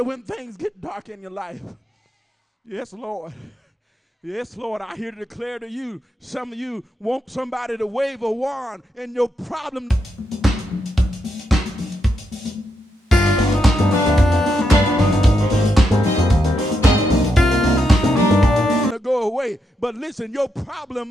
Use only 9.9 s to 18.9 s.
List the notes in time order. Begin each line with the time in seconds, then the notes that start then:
9.90 kick, closed hi-hat
10.05 closed hi-hat
10.18 muted conga, high conga
10.31 closed hi-hat, high conga
10.44 kick, snare, clap, muted conga, high conga
10.59 closed hi-hat
10.71 muted conga, low conga
10.86 closed hi-hat
10.97 kick, closed hi-hat, muted conga, low conga
11.13 closed hi-hat
11.24 open hi-hat, muted conga, high conga
11.39 closed hi-hat
11.51 kick, snare, clap
11.66 closed hi-hat, high conga
11.78 open hi-hat, muted conga, low conga
11.92 closed hi-hat
12.04 kick, closed hi-hat, muted conga
12.18 closed hi-hat
12.32 open hi-hat, high conga
12.45 closed hi-hat, high conga
13.11 G1 G2 D3 F4, muted clean electric guitar stroke, kick, crash, muted conga
13.26 D4 F4 D5, closed hi-hat
13.38 G1 B3 D4 F4 B4, open hi-hat, muted conga, high conga
13.46 F4
13.52 D#4, muted clean electric guitar stroke, closed hi-hat
13.64 muted picked electric bass stroke, kick, snare, clap
13.79 G2 F3 B3 D4, muted clean electric guitar stroke, closed hi-hat, high conga
13.91 G2 D3 D4 F4 B4 F5, open hi-hat, muted conga, low conga
14.05 D2 F3 B3 D4, muted clean electric guitar stroke, closed hi-hat
14.18 F2, kick, closed hi-hat
14.31 F3 B3 D4, muted clean electric guitar stroke, closed hi-hat
14.45 D4 F4 B4, open hi-hat, muted conga
14.59 G2 D3 B3, muted clean electric guitar stroke, closed hi-hat, high conga
14.70 G2 D4 B4 F5, muted clean electric guitar stroke, kick, snare, clap, muted conga, high conga
14.85 F3 B3 D4 F4 B4, closed hi-hat
14.98 G1 G2 D3 D4 D#4 F4 D5, snare, open hi-hat, muted conga, low conga
15.12 G1 F3 B3 D4, muted clean electric guitar stroke, closed hi-hat
15.23 G#1 G#2 D#3, muted clean electric guitar stroke, kick, closed hi-hat, muted conga
15.38 D#4 G4 C5, closed hi-hat
15.50 G#1 A#3 C4 D#4 G4 C5, open hi-hat, muted conga, high conga
15.65 muted clean electric guitar stroke, closed hi-hat
15.77 muted picked electric bass stroke, kick, snare, clap
15.91 G#2 G3 A#3 C4, muted clean electric guitar stroke, closed hi-hat, high conga
16.03 G#2 D#3 C4 D#4 G4 G#4 C5 D#5, open hi-hat, muted conga, low conga
16.18 F2 G3 A#3 C4, muted clean electric guitar stroke, closed hi-hat
16.30 D#2, kick, closed hi-hat, muted conga
16.44 G3 A#3 C4, muted clean electric guitar stroke, closed hi-hat
16.57 D#4 G4 C5, open hi-hat
16.71 G#2 D#3, muted clean electric guitar stroke, closed hi-hat, high conga
16.83 G#2 A#3 C4 G#4 D#5, kick, snare, clap, high conga
16.97 G#2 D#3 D#4 G4 D5, closed hi-hat
17.09 C2 D#3 A#3 D4 D#4 A#4, open hi-hat, low conga
17.24 B1, muted clean electric guitar stroke, closed hi-hat
17.36 C2 C3 F4, muted clean electric guitar stroke, kick, closed hi-hat
17.50 A#3 D#4 A#4, closed hi-hat
17.61 C2 A#3 D4 D#4 G4, open hi-hat, muted conga, high conga
17.77 D#4, muted clean electric guitar stroke, closed hi-hat
17.90 muted picked electric bass stroke, kick, snare, clap, muted conga
18.02 C3 D#3 A#3 D4, muted clean electric guitar stroke, closed hi-hat, high conga
18.16 C3 G3 A#3 D4 D#4 G4 A#4, open hi-hat, muted conga, low conga
18.30 G2 D#3 A#3 D4, muted clean electric guitar stroke, closed hi-hat
18.43 A#2, kick, closed hi-hat, muted conga
18.56 D#3 A#3 D4, muted clean electric guitar stroke, closed hi-hat
18.69 A#3 D#4 G4, open hi-hat, muted conga
18.83 C3 C4, muted clean electric guitar stroke, closed hi-hat, high conga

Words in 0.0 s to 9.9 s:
when things get dark in your life? Yes, Lord. Yes, Lord, I here to declare to you, some of you want somebody to wave a wand and your problem